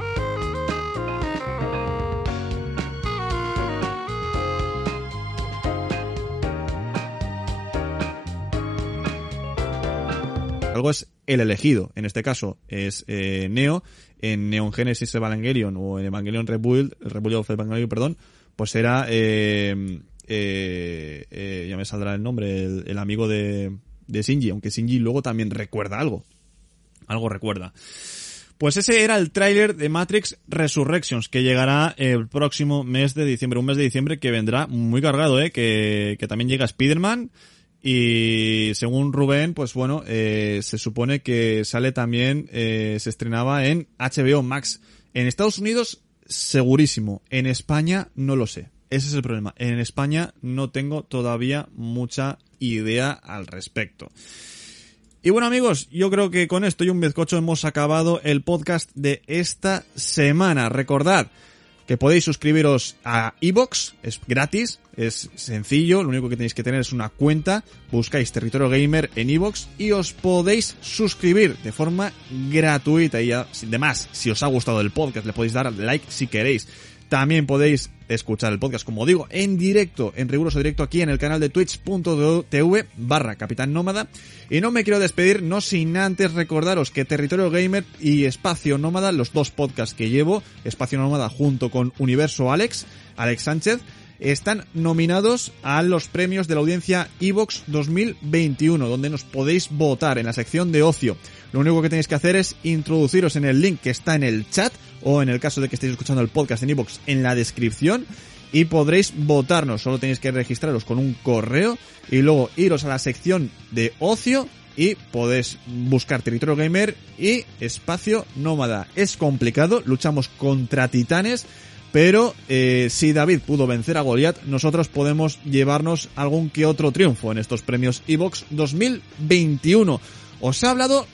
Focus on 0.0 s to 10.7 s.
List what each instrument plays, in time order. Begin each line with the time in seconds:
Already playing: fingered electric bass G1
0.01 tenor saxophone A#4
0.16 fingered electric bass G#1, upright piano G#2 C4 D#4 G#4 C5, tenor saxophone C5, kick, closed hi-hat
0.37 tenor saxophone G#4
0.42 fingered electric bass D#2, kick, closed hi-hat
0.54 tenor saxophone C5, closed hi-hat
0.68 clean electric guitar D#4 G#4 C5 D#5, tenor saxophone G#4, snare, closed hi-hat
0.94 fingered electric bass A#1, upright piano C4 D#4 G#4 C5, tenor saxophone F4, closed hi-hat
1.08 clean electric guitar D#4 G#4 C5 D#5
1.22 tenor saxophone D#4, kick, snare
1.34 muted fingered electric bass stroke, snare
1.40 tenor saxophone C4
1.46 fingered electric bass C2, clean electric guitar F#4
1.59 tenor saxophone A#3, upright piano C4 D#4 G#4 D#5, clean electric guitar A#4, high tom
1.73 fingered electric bass C2, clean electric guitar D#4 G#4 C5 D#5
1.87 clean electric guitar G#4, mid tom
2.00 fingered electric bass F1, floor tom
2.12 floor tom
2.25 fingered electric bass F#1, upright piano A#3 C#4 F#4 A#4 C#5, violin section A#4 C#6 F#6, kick, crash
2.51 kick, closed hi-hat
2.65 fingered electric bass C#2
2.77 clean electric guitar C#4 F#4 A#4 C#5, snare, closed hi-hat
3.03 fingered electric bass A#1, tenor saxophone G#4, kick, closed hi-hat
3.19 tenor saxophone F#4
3.30 tenor saxophone F4, kick, closed hi-hat
3.44 snare
3.56 fingered electric bass G#1, upright piano A#3 C#4 F#4 A#4 C#5, kick, closed hi-hat
3.69 tenor saxophone D#4
3.81 clean electric guitar C#4 F#4 A#4 C#5, tenor saxophone F#4, snare, closed hi-hat
4.08 fingered electric bass A#1, tenor saxophone G#4, closed hi-hat
4.22 fingered electric bass E1, snare
4.33 fingered electric bass F1, upright piano C4 D#4 F4 G#4 A#4, violin section G#4 F5 C6, kick, closed hi-hat
4.42 upright piano C5
4.59 kick, closed hi-hat
4.75 fingered electric bass C2
4.86 clean electric guitar D#4 G#4 C5 D#5, snare, closed hi-hat
5.11 fingered electric bass G#1, closed hi-hat
5.38 kick, closed hi-hat
5.51 snare
5.63 fingered electric bass F#1, upright piano C4 D#4 F4 G#4 D#5, clean electric guitar D#4, kick, closed hi-hat
5.90 fingered electric bass G#1, clean electric guitar D#4 F4 G#4 C5 D#5, snare, closed hi-hat
6.03 clean electric guitar G#4
6.17 kick, closed hi-hat
6.29 fingered electric bass F1
6.42 fingered electric bass D#2, upright piano D#3 C#4 D#4 G4 A#4 C#5, violin section G4 D#5 A#5, kick, closed hi-hat
6.68 kick, closed hi-hat
6.82 fingered electric bass A#2
6.94 clean electric guitar C#4 G4 A#4 D#5, snare, closed hi-hat
7.21 fingered electric bass G2, kick, closed hi-hat
7.48 kick, closed hi-hat
7.73 fingered electric bass D#2, upright piano C#4 D#4 G4 A#4 C#5, kick, closed hi-hat
8.00 clean electric guitar C#4 G4 A#4 D#5, snare, closed hi-hat
8.26 fingered electric bass F2, closed hi-hat
8.40 fingered electric bass G1
8.53 fingered electric bass G#1, upright piano G#2 C#4 D#4 G#4 C#5 D#5, violin section G#4 D#5 C#6, kick, closed hi-hat
8.78 kick, closed hi-hat
8.92 fingered electric bass D#2
9.05 clean electric guitar C#4 G#4 C#5 D#5, snare, closed hi-hat
9.31 fingered electric bass C#2, closed hi-hat
9.44 clean electric guitar C#5
9.57 fingered electric bass C2, upright piano C3 E4 G4 A#4 C5 E5, clean electric guitar A4, violin section A#4 G5 D6, kick, closed hi-hat
9.70 clean electric guitar G4, snare
9.83 fingered electric bass D2, upright piano E4 G4 A#4 C5 D5, clean electric guitar E4, kick, closed hi-hat
9.96 clean electric guitar C4
10.09 clean electric guitar C4 G4 A#4 E5, snare
10.23 high tom
10.36 fingered electric bass C2, mid tom
10.49 fingered electric bass E1, floor tom
10.61 fingered electric bass F1, upright piano C4 F4 G#4 C5 F5, violin section G#4 F5 C6, kick, closed hi-hat